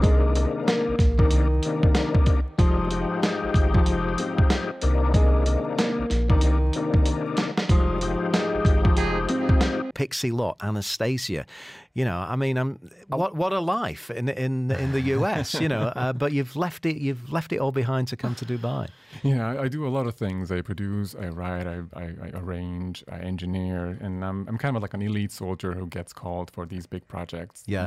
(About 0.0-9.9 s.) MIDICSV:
0, 0, Header, 1, 6, 480
1, 0, Start_track
1, 0, Key_signature, -4, "minor"
1, 0, Tempo, 638298
1, 26, Time_signature, 4, 2, 24, 8
1, 7452, End_track
2, 0, Start_track
2, 0, Title_t, "Trumpet section"
2, 0, Program_c, 0, 61
2, 6747, Note_on_c, 0, 60, 100
2, 6747, Note_on_c, 0, 63, 103
2, 6747, Note_on_c, 0, 68, 113
2, 6900, Note_off_c, 0, 60, 0
2, 6900, Note_off_c, 0, 63, 0
2, 6900, Note_off_c, 0, 68, 0
2, 7452, End_track
3, 0, Start_track
3, 0, Title_t, "Nylon-string guitar"
3, 0, Program_c, 1, 24
3, 15, Note_on_c, 1, 56, 108
3, 471, Note_off_c, 1, 56, 0
3, 506, Note_on_c, 1, 58, 91
3, 870, Note_off_c, 1, 58, 0
3, 891, Note_on_c, 1, 51, 87
3, 1582, Note_off_c, 1, 51, 0
3, 1946, Note_on_c, 1, 53, 111
3, 2397, Note_off_c, 1, 53, 0
3, 2424, Note_on_c, 1, 56, 85
3, 2789, Note_off_c, 1, 56, 0
3, 2815, Note_on_c, 1, 53, 89
3, 3127, Note_off_c, 1, 53, 0
3, 3152, Note_on_c, 1, 60, 99
3, 3839, Note_off_c, 1, 60, 0
3, 3874, Note_on_c, 1, 56, 106
3, 4321, Note_off_c, 1, 56, 0
3, 4344, Note_on_c, 1, 58, 84
3, 4709, Note_off_c, 1, 58, 0
3, 4733, Note_on_c, 1, 51, 91
3, 5423, Note_off_c, 1, 51, 0
3, 5798, Note_on_c, 1, 53, 116
3, 6243, Note_off_c, 1, 53, 0
3, 6266, Note_on_c, 1, 56, 97
3, 6630, Note_off_c, 1, 56, 0
3, 6655, Note_on_c, 1, 53, 85
3, 6966, Note_off_c, 1, 53, 0
3, 6987, Note_on_c, 1, 60, 91
3, 7452, Note_off_c, 1, 60, 0
3, 7452, End_track
4, 0, Start_track
4, 0, Title_t, "Tonewheel organ"
4, 0, Program_c, 2, 16
4, 22, Note_on_c, 2, 48, 102
4, 26, Note_on_c, 2, 51, 85
4, 31, Note_on_c, 2, 58, 91
4, 34, Note_on_c, 2, 62, 113
4, 249, Note_off_c, 2, 48, 0
4, 251, Note_off_c, 2, 51, 0
4, 253, Note_off_c, 2, 58, 0
4, 255, Note_off_c, 2, 62, 0
4, 261, Note_on_c, 2, 48, 94
4, 266, Note_on_c, 2, 51, 85
4, 268, Note_on_c, 2, 58, 83
4, 273, Note_on_c, 2, 62, 100
4, 714, Note_off_c, 2, 48, 0
4, 716, Note_off_c, 2, 51, 0
4, 717, Note_off_c, 2, 58, 0
4, 720, Note_off_c, 2, 62, 0
4, 886, Note_on_c, 2, 48, 91
4, 889, Note_on_c, 2, 51, 89
4, 894, Note_on_c, 2, 58, 81
4, 897, Note_on_c, 2, 62, 107
4, 1106, Note_off_c, 2, 48, 0
4, 1108, Note_off_c, 2, 51, 0
4, 1110, Note_off_c, 2, 58, 0
4, 1112, Note_off_c, 2, 62, 0
4, 1241, Note_on_c, 2, 48, 95
4, 1244, Note_on_c, 2, 51, 86
4, 1248, Note_on_c, 2, 58, 86
4, 1252, Note_on_c, 2, 62, 105
4, 1802, Note_off_c, 2, 48, 0
4, 1804, Note_off_c, 2, 51, 0
4, 1806, Note_off_c, 2, 58, 0
4, 1808, Note_off_c, 2, 62, 0
4, 1939, Note_on_c, 2, 44, 94
4, 1943, Note_on_c, 2, 53, 82
4, 1946, Note_on_c, 2, 55, 92
4, 1951, Note_on_c, 2, 63, 105
4, 2167, Note_off_c, 2, 44, 0
4, 2169, Note_off_c, 2, 53, 0
4, 2171, Note_off_c, 2, 55, 0
4, 2173, Note_off_c, 2, 63, 0
4, 2184, Note_on_c, 2, 44, 103
4, 2188, Note_on_c, 2, 53, 86
4, 2192, Note_on_c, 2, 67, 90
4, 2196, Note_on_c, 2, 63, 104
4, 3537, Note_off_c, 2, 44, 0
4, 3539, Note_off_c, 2, 53, 0
4, 3540, Note_off_c, 2, 67, 0
4, 3543, Note_off_c, 2, 63, 0
4, 3623, Note_on_c, 2, 48, 91
4, 3626, Note_on_c, 2, 51, 87
4, 3631, Note_on_c, 2, 58, 83
4, 3634, Note_on_c, 2, 62, 112
4, 3849, Note_off_c, 2, 48, 0
4, 3851, Note_off_c, 2, 51, 0
4, 3853, Note_off_c, 2, 58, 0
4, 3855, Note_off_c, 2, 62, 0
4, 3862, Note_on_c, 2, 48, 102
4, 3867, Note_on_c, 2, 51, 90
4, 3870, Note_on_c, 2, 58, 88
4, 3875, Note_on_c, 2, 62, 109
4, 4089, Note_off_c, 2, 48, 0
4, 4091, Note_off_c, 2, 51, 0
4, 4093, Note_off_c, 2, 58, 0
4, 4095, Note_off_c, 2, 62, 0
4, 4100, Note_on_c, 2, 48, 97
4, 4104, Note_on_c, 2, 51, 88
4, 4108, Note_on_c, 2, 58, 88
4, 4113, Note_on_c, 2, 62, 101
4, 4554, Note_off_c, 2, 48, 0
4, 4556, Note_off_c, 2, 51, 0
4, 4557, Note_off_c, 2, 58, 0
4, 4560, Note_off_c, 2, 62, 0
4, 4726, Note_on_c, 2, 48, 93
4, 4730, Note_on_c, 2, 51, 90
4, 4735, Note_on_c, 2, 58, 84
4, 4739, Note_on_c, 2, 62, 103
4, 4946, Note_off_c, 2, 48, 0
4, 4948, Note_off_c, 2, 51, 0
4, 4950, Note_off_c, 2, 58, 0
4, 4952, Note_off_c, 2, 62, 0
4, 5081, Note_on_c, 2, 48, 94
4, 5084, Note_on_c, 2, 51, 82
4, 5089, Note_on_c, 2, 58, 87
4, 5094, Note_on_c, 2, 62, 102
4, 5642, Note_off_c, 2, 48, 0
4, 5644, Note_off_c, 2, 51, 0
4, 5646, Note_off_c, 2, 58, 0
4, 5648, Note_off_c, 2, 62, 0
4, 5781, Note_on_c, 2, 44, 92
4, 5785, Note_on_c, 2, 53, 84
4, 5789, Note_on_c, 2, 55, 89
4, 5793, Note_on_c, 2, 63, 102
4, 6009, Note_off_c, 2, 44, 0
4, 6010, Note_off_c, 2, 53, 0
4, 6012, Note_off_c, 2, 55, 0
4, 6015, Note_off_c, 2, 63, 0
4, 6025, Note_on_c, 2, 44, 101
4, 6030, Note_on_c, 2, 53, 82
4, 6034, Note_on_c, 2, 67, 91
4, 6037, Note_on_c, 2, 63, 100
4, 7377, Note_off_c, 2, 44, 0
4, 7379, Note_off_c, 2, 53, 0
4, 7381, Note_off_c, 2, 67, 0
4, 7383, Note_off_c, 2, 63, 0
4, 7452, End_track
5, 0, Start_track
5, 0, Title_t, "Sub bass"
5, 0, Program_c, 3, 38
5, 0, Note_on_c, 3, 36, 102
5, 342, Note_off_c, 3, 36, 0
5, 659, Note_on_c, 3, 34, 51
5, 695, Note_off_c, 3, 34, 0
5, 746, Note_on_c, 3, 34, 101
5, 958, Note_off_c, 3, 34, 0
5, 992, Note_on_c, 3, 36, 99
5, 1201, Note_off_c, 3, 36, 0
5, 1948, Note_on_c, 3, 29, 106
5, 2289, Note_off_c, 3, 29, 0
5, 2578, Note_on_c, 3, 32, 51
5, 2613, Note_off_c, 3, 32, 0
5, 2666, Note_on_c, 3, 32, 100
5, 2911, Note_on_c, 3, 29, 100
5, 2922, Note_off_c, 3, 32, 0
5, 3120, Note_off_c, 3, 29, 0
5, 3630, Note_on_c, 3, 36, 102
5, 4182, Note_off_c, 3, 36, 0
5, 4498, Note_on_c, 3, 34, 51
5, 4534, Note_off_c, 3, 34, 0
5, 4591, Note_on_c, 3, 34, 104
5, 4800, Note_off_c, 3, 34, 0
5, 4831, Note_on_c, 3, 36, 99
5, 5040, Note_off_c, 3, 36, 0
5, 5787, Note_on_c, 3, 29, 110
5, 6129, Note_off_c, 3, 29, 0
5, 6419, Note_on_c, 3, 32, 51
5, 6454, Note_off_c, 3, 32, 0
5, 6506, Note_on_c, 3, 32, 103
5, 6751, Note_on_c, 3, 29, 98
5, 6762, Note_off_c, 3, 32, 0
5, 6960, Note_off_c, 3, 29, 0
5, 7452, End_track
6, 0, Start_track
6, 0, Title_t, "Drums"
6, 26, Note_on_c, 9, 36, 107
6, 27, Note_on_c, 9, 42, 87
6, 101, Note_off_c, 9, 36, 0
6, 102, Note_off_c, 9, 42, 0
6, 266, Note_on_c, 9, 42, 79
6, 341, Note_off_c, 9, 42, 0
6, 510, Note_on_c, 9, 38, 111
6, 512, Note_on_c, 9, 42, 101
6, 586, Note_off_c, 9, 38, 0
6, 587, Note_off_c, 9, 42, 0
6, 744, Note_on_c, 9, 36, 96
6, 747, Note_on_c, 9, 38, 39
6, 752, Note_on_c, 9, 42, 69
6, 819, Note_off_c, 9, 36, 0
6, 822, Note_off_c, 9, 38, 0
6, 827, Note_off_c, 9, 42, 0
6, 895, Note_on_c, 9, 36, 94
6, 970, Note_off_c, 9, 36, 0
6, 983, Note_on_c, 9, 42, 105
6, 1058, Note_off_c, 9, 42, 0
6, 1224, Note_on_c, 9, 42, 84
6, 1299, Note_off_c, 9, 42, 0
6, 1377, Note_on_c, 9, 36, 103
6, 1452, Note_off_c, 9, 36, 0
6, 1464, Note_on_c, 9, 38, 120
6, 1466, Note_on_c, 9, 42, 106
6, 1539, Note_off_c, 9, 38, 0
6, 1541, Note_off_c, 9, 42, 0
6, 1613, Note_on_c, 9, 36, 106
6, 1689, Note_off_c, 9, 36, 0
6, 1701, Note_on_c, 9, 42, 72
6, 1704, Note_on_c, 9, 36, 89
6, 1776, Note_off_c, 9, 42, 0
6, 1779, Note_off_c, 9, 36, 0
6, 1946, Note_on_c, 9, 36, 109
6, 1948, Note_on_c, 9, 42, 91
6, 2021, Note_off_c, 9, 36, 0
6, 2024, Note_off_c, 9, 42, 0
6, 2186, Note_on_c, 9, 42, 81
6, 2261, Note_off_c, 9, 42, 0
6, 2431, Note_on_c, 9, 38, 106
6, 2432, Note_on_c, 9, 42, 98
6, 2506, Note_off_c, 9, 38, 0
6, 2508, Note_off_c, 9, 42, 0
6, 2664, Note_on_c, 9, 36, 93
6, 2673, Note_on_c, 9, 42, 69
6, 2740, Note_off_c, 9, 36, 0
6, 2749, Note_off_c, 9, 42, 0
6, 2815, Note_on_c, 9, 36, 95
6, 2891, Note_off_c, 9, 36, 0
6, 2904, Note_on_c, 9, 42, 103
6, 2979, Note_off_c, 9, 42, 0
6, 3144, Note_on_c, 9, 42, 84
6, 3219, Note_off_c, 9, 42, 0
6, 3297, Note_on_c, 9, 36, 99
6, 3372, Note_off_c, 9, 36, 0
6, 3385, Note_on_c, 9, 38, 120
6, 3386, Note_on_c, 9, 42, 103
6, 3460, Note_off_c, 9, 38, 0
6, 3462, Note_off_c, 9, 42, 0
6, 3621, Note_on_c, 9, 42, 73
6, 3696, Note_off_c, 9, 42, 0
6, 3865, Note_on_c, 9, 36, 113
6, 3867, Note_on_c, 9, 42, 90
6, 3940, Note_off_c, 9, 36, 0
6, 3942, Note_off_c, 9, 42, 0
6, 4105, Note_on_c, 9, 42, 79
6, 4180, Note_off_c, 9, 42, 0
6, 4350, Note_on_c, 9, 38, 109
6, 4351, Note_on_c, 9, 42, 103
6, 4425, Note_off_c, 9, 38, 0
6, 4426, Note_off_c, 9, 42, 0
6, 4587, Note_on_c, 9, 38, 37
6, 4593, Note_on_c, 9, 42, 68
6, 4662, Note_off_c, 9, 38, 0
6, 4668, Note_off_c, 9, 42, 0
6, 4735, Note_on_c, 9, 36, 97
6, 4810, Note_off_c, 9, 36, 0
6, 4822, Note_on_c, 9, 42, 104
6, 4897, Note_off_c, 9, 42, 0
6, 5063, Note_on_c, 9, 42, 85
6, 5138, Note_off_c, 9, 42, 0
6, 5217, Note_on_c, 9, 36, 99
6, 5292, Note_off_c, 9, 36, 0
6, 5306, Note_on_c, 9, 42, 106
6, 5381, Note_off_c, 9, 42, 0
6, 5541, Note_on_c, 9, 42, 72
6, 5548, Note_on_c, 9, 38, 102
6, 5616, Note_off_c, 9, 42, 0
6, 5623, Note_off_c, 9, 38, 0
6, 5696, Note_on_c, 9, 38, 101
6, 5771, Note_off_c, 9, 38, 0
6, 5785, Note_on_c, 9, 36, 109
6, 5787, Note_on_c, 9, 42, 88
6, 5860, Note_off_c, 9, 36, 0
6, 5862, Note_off_c, 9, 42, 0
6, 6025, Note_on_c, 9, 42, 78
6, 6100, Note_off_c, 9, 42, 0
6, 6269, Note_on_c, 9, 38, 109
6, 6271, Note_on_c, 9, 42, 96
6, 6345, Note_off_c, 9, 38, 0
6, 6346, Note_off_c, 9, 42, 0
6, 6504, Note_on_c, 9, 36, 96
6, 6513, Note_on_c, 9, 42, 70
6, 6579, Note_off_c, 9, 36, 0
6, 6588, Note_off_c, 9, 42, 0
6, 6655, Note_on_c, 9, 36, 95
6, 6730, Note_off_c, 9, 36, 0
6, 6743, Note_on_c, 9, 42, 104
6, 6818, Note_off_c, 9, 42, 0
6, 6983, Note_on_c, 9, 42, 84
6, 7058, Note_off_c, 9, 42, 0
6, 7137, Note_on_c, 9, 36, 102
6, 7212, Note_off_c, 9, 36, 0
6, 7225, Note_on_c, 9, 38, 120
6, 7226, Note_on_c, 9, 42, 103
6, 7300, Note_off_c, 9, 38, 0
6, 7302, Note_off_c, 9, 42, 0
6, 7452, End_track
0, 0, End_of_file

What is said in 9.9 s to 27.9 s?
Pixie Lott, Anastacia. You know, I mean, um, what what a life in in in the US. You know, uh, but you've left it. You've left it all behind to come to Dubai. Yeah, I, I do a lot of things. I produce, I write, I, I, I arrange, I engineer, and I'm I'm kind of like an elite soldier who gets called for these big projects projects yeah.